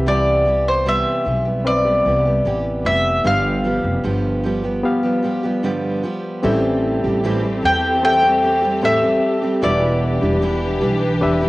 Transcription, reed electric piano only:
0, 0, Header, 1, 2, 480
1, 0, Start_track
1, 0, Key_signature, 0, "minor"
1, 0, Tempo, 796813
1, 39, Time_signature, 4, 2, 24, 8
1, 6920, End_track
2, 0, Start_track
2, 0, Title_t, "Reed electric piano"
2, 0, Program_c, 0, 4
2, 0, Control_c, 0, 64, 127
2, 0, Note_on_c, 0, 60, 72
2, 0, Note_on_c, 0, 71, 68
2, 0, Note_on_c, 0, 76, 86
2, 687, Note_off_c, 0, 60, 0
2, 689, Note_off_c, 0, 71, 0
2, 693, Note_off_c, 0, 76, 0
2, 992, Note_on_c, 0, 60, 75
2, 999, Note_on_c, 0, 71, 68
2, 1004, Note_on_c, 0, 76, 68
2, 1887, Note_off_c, 0, 60, 0
2, 1891, Note_off_c, 0, 71, 0
2, 1893, Note_off_c, 0, 76, 0
2, 1956, Note_on_c, 0, 59, 69
2, 1961, Note_on_c, 0, 67, 57
2, 1969, Control_c, 0, 64, 0
2, 1969, Note_on_c, 0, 77, 74
2, 2074, Control_c, 0, 64, 127
2, 2849, Note_off_c, 0, 59, 0
2, 2852, Note_off_c, 0, 67, 0
2, 2856, Note_off_c, 0, 77, 0
2, 2912, Note_on_c, 0, 59, 82
2, 2919, Note_on_c, 0, 67, 78
2, 2923, Note_on_c, 0, 77, 83
2, 3807, Note_off_c, 0, 59, 0
2, 3811, Note_off_c, 0, 67, 0
2, 3813, Note_off_c, 0, 77, 0
2, 3871, Note_on_c, 0, 60, 72
2, 3875, Note_on_c, 0, 67, 70
2, 3878, Note_on_c, 0, 69, 68
2, 3882, Note_on_c, 0, 76, 83
2, 3889, Control_c, 0, 64, 0
2, 3989, Control_c, 0, 64, 127
2, 4767, Note_off_c, 0, 60, 0
2, 4769, Note_off_c, 0, 67, 0
2, 4770, Note_off_c, 0, 69, 0
2, 4773, Note_off_c, 0, 76, 0
2, 4837, Note_on_c, 0, 60, 73
2, 4841, Note_on_c, 0, 67, 61
2, 4846, Note_on_c, 0, 69, 64
2, 4848, Note_on_c, 0, 76, 79
2, 5285, Note_off_c, 0, 60, 0
2, 5287, Note_off_c, 0, 67, 0
2, 5289, Note_off_c, 0, 69, 0
2, 5290, Note_off_c, 0, 76, 0
2, 5317, Note_on_c, 0, 60, 64
2, 5321, Note_on_c, 0, 67, 63
2, 5325, Note_on_c, 0, 69, 69
2, 5329, Note_on_c, 0, 76, 76
2, 5764, Note_off_c, 0, 60, 0
2, 5767, Note_off_c, 0, 67, 0
2, 5769, Note_off_c, 0, 69, 0
2, 5770, Note_off_c, 0, 76, 0
2, 5796, Note_on_c, 0, 62, 67
2, 5802, Note_on_c, 0, 65, 46
2, 5804, Note_on_c, 0, 71, 57
2, 5807, Note_on_c, 0, 76, 71
2, 5810, Control_c, 0, 64, 0
2, 5840, Note_on_c, 0, 67, 56
2, 5841, Note_off_c, 0, 65, 0
2, 5899, Control_c, 0, 64, 127
2, 6689, Note_off_c, 0, 62, 0
2, 6693, Note_off_c, 0, 71, 0
2, 6695, Note_off_c, 0, 76, 0
2, 6711, Note_off_c, 0, 67, 0
2, 6754, Note_on_c, 0, 62, 81
2, 6756, Note_on_c, 0, 67, 75
2, 6760, Note_on_c, 0, 71, 83
2, 6765, Note_on_c, 0, 76, 96
2, 6920, Note_off_c, 0, 62, 0
2, 6920, Note_off_c, 0, 67, 0
2, 6920, Note_off_c, 0, 71, 0
2, 6920, Note_off_c, 0, 76, 0
2, 6920, End_track
0, 0, End_of_file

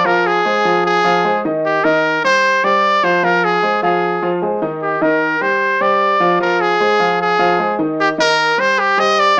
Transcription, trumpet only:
0, 0, Header, 1, 2, 480
1, 0, Start_track
1, 0, Key_signature, -3, "minor"
1, 0, Tempo, 396563
1, 67, Time_signature, 4, 2, 24, 8
1, 11377, End_track
2, 0, Start_track
2, 0, Title_t, "Trumpet"
2, 0, Program_c, 0, 56
2, 68, Note_on_c, 0, 70, 97
2, 321, Note_on_c, 0, 68, 107
2, 339, Note_off_c, 0, 70, 0
2, 1028, Note_off_c, 0, 68, 0
2, 1035, Note_on_c, 0, 68, 101
2, 1704, Note_off_c, 0, 68, 0
2, 2003, Note_on_c, 0, 67, 91
2, 2228, Note_on_c, 0, 70, 109
2, 2246, Note_off_c, 0, 67, 0
2, 2709, Note_off_c, 0, 70, 0
2, 2717, Note_on_c, 0, 72, 102
2, 3195, Note_on_c, 0, 74, 99
2, 3213, Note_off_c, 0, 72, 0
2, 3679, Note_on_c, 0, 72, 88
2, 3697, Note_off_c, 0, 74, 0
2, 3924, Note_on_c, 0, 70, 96
2, 3942, Note_off_c, 0, 72, 0
2, 4169, Note_on_c, 0, 68, 103
2, 4187, Note_off_c, 0, 70, 0
2, 4625, Note_off_c, 0, 68, 0
2, 4632, Note_on_c, 0, 68, 84
2, 5221, Note_off_c, 0, 68, 0
2, 5834, Note_on_c, 0, 67, 82
2, 6074, Note_on_c, 0, 70, 101
2, 6093, Note_off_c, 0, 67, 0
2, 6560, Note_on_c, 0, 72, 92
2, 6578, Note_off_c, 0, 70, 0
2, 7037, Note_on_c, 0, 74, 93
2, 7056, Note_off_c, 0, 72, 0
2, 7754, Note_off_c, 0, 74, 0
2, 7761, Note_on_c, 0, 70, 96
2, 7999, Note_on_c, 0, 68, 109
2, 8017, Note_off_c, 0, 70, 0
2, 8714, Note_off_c, 0, 68, 0
2, 8734, Note_on_c, 0, 68, 97
2, 9393, Note_off_c, 0, 68, 0
2, 9685, Note_on_c, 0, 67, 96
2, 9789, Note_off_c, 0, 67, 0
2, 9926, Note_on_c, 0, 70, 117
2, 10405, Note_on_c, 0, 72, 104
2, 10423, Note_off_c, 0, 70, 0
2, 10643, Note_on_c, 0, 67, 101
2, 10661, Note_off_c, 0, 72, 0
2, 10885, Note_on_c, 0, 75, 101
2, 10903, Note_off_c, 0, 67, 0
2, 11126, Note_on_c, 0, 74, 106
2, 11144, Note_off_c, 0, 75, 0
2, 11377, Note_off_c, 0, 74, 0
2, 11377, End_track
0, 0, End_of_file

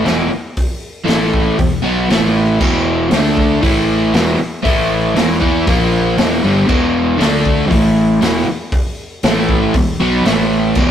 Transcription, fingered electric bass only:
0, 0, Header, 1, 2, 480
1, 0, Start_track
1, 0, Key_signature, 1, "minor"
1, 0, Tempo, 509771
1, 535, Time_signature, 4, 2, 24, 8
1, 10264, End_track
2, 0, Start_track
2, 0, Title_t, "Fingered electric bass"
2, 0, Program_c, 0, 33
2, 37, Note_on_c, 0, 28, 92
2, 269, Note_off_c, 0, 28, 0
2, 1020, Note_on_c, 0, 33, 94
2, 1464, Note_off_c, 0, 33, 0
2, 1499, Note_on_c, 0, 28, 82
2, 1720, Note_off_c, 0, 28, 0
2, 1735, Note_on_c, 0, 35, 101
2, 1958, Note_off_c, 0, 35, 0
2, 1980, Note_on_c, 0, 33, 100
2, 2424, Note_off_c, 0, 33, 0
2, 2460, Note_on_c, 0, 28, 98
2, 2904, Note_off_c, 0, 28, 0
2, 2935, Note_on_c, 0, 38, 86
2, 3382, Note_off_c, 0, 38, 0
2, 3421, Note_on_c, 0, 33, 95
2, 3865, Note_off_c, 0, 33, 0
2, 3885, Note_on_c, 0, 28, 99
2, 4113, Note_off_c, 0, 28, 0
2, 4383, Note_on_c, 0, 33, 102
2, 4826, Note_off_c, 0, 33, 0
2, 4863, Note_on_c, 0, 28, 96
2, 5083, Note_off_c, 0, 28, 0
2, 5105, Note_on_c, 0, 40, 97
2, 5324, Note_off_c, 0, 40, 0
2, 5348, Note_on_c, 0, 34, 102
2, 5788, Note_off_c, 0, 34, 0
2, 5822, Note_on_c, 0, 28, 104
2, 6042, Note_off_c, 0, 28, 0
2, 6062, Note_on_c, 0, 31, 92
2, 6282, Note_off_c, 0, 31, 0
2, 6303, Note_on_c, 0, 28, 93
2, 6746, Note_off_c, 0, 28, 0
2, 6772, Note_on_c, 0, 38, 85
2, 7220, Note_off_c, 0, 38, 0
2, 7256, Note_on_c, 0, 33, 96
2, 7702, Note_off_c, 0, 33, 0
2, 7727, Note_on_c, 0, 28, 99
2, 7954, Note_off_c, 0, 28, 0
2, 8693, Note_on_c, 0, 33, 93
2, 9141, Note_off_c, 0, 33, 0
2, 9413, Note_on_c, 0, 35, 109
2, 9639, Note_off_c, 0, 35, 0
2, 9650, Note_on_c, 0, 33, 97
2, 10101, Note_off_c, 0, 33, 0
2, 10137, Note_on_c, 0, 28, 101
2, 10264, Note_off_c, 0, 28, 0
2, 10264, End_track
0, 0, End_of_file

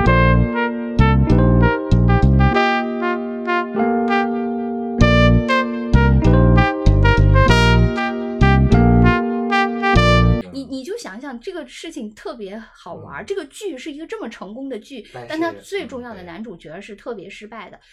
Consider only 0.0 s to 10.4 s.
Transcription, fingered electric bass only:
0, 0, Header, 1, 2, 480
1, 0, Start_track
1, 0, Key_signature, -2, "major"
1, 0, Tempo, 618557
1, 45, Time_signature, 4, 2, 24, 8
1, 8078, End_track
2, 0, Start_track
2, 0, Title_t, "Fingered electric bass"
2, 0, Program_c, 0, 33
2, 46, Note_on_c, 0, 34, 93
2, 317, Note_off_c, 0, 34, 0
2, 765, Note_on_c, 0, 36, 86
2, 944, Note_off_c, 0, 36, 0
2, 1005, Note_on_c, 0, 34, 97
2, 1277, Note_off_c, 0, 34, 0
2, 1485, Note_on_c, 0, 34, 86
2, 1664, Note_off_c, 0, 34, 0
2, 1725, Note_on_c, 0, 36, 94
2, 1904, Note_off_c, 0, 36, 0
2, 3885, Note_on_c, 0, 34, 100
2, 4156, Note_off_c, 0, 34, 0
2, 4605, Note_on_c, 0, 36, 102
2, 4783, Note_off_c, 0, 36, 0
2, 4845, Note_on_c, 0, 34, 106
2, 5116, Note_off_c, 0, 34, 0
2, 5325, Note_on_c, 0, 31, 102
2, 5503, Note_off_c, 0, 31, 0
2, 5565, Note_on_c, 0, 31, 102
2, 5744, Note_off_c, 0, 31, 0
2, 5805, Note_on_c, 0, 34, 114
2, 6076, Note_off_c, 0, 34, 0
2, 6525, Note_on_c, 0, 36, 85
2, 6704, Note_off_c, 0, 36, 0
2, 6765, Note_on_c, 0, 34, 106
2, 7036, Note_off_c, 0, 34, 0
2, 7725, Note_on_c, 0, 34, 104
2, 7996, Note_off_c, 0, 34, 0
2, 8078, End_track
0, 0, End_of_file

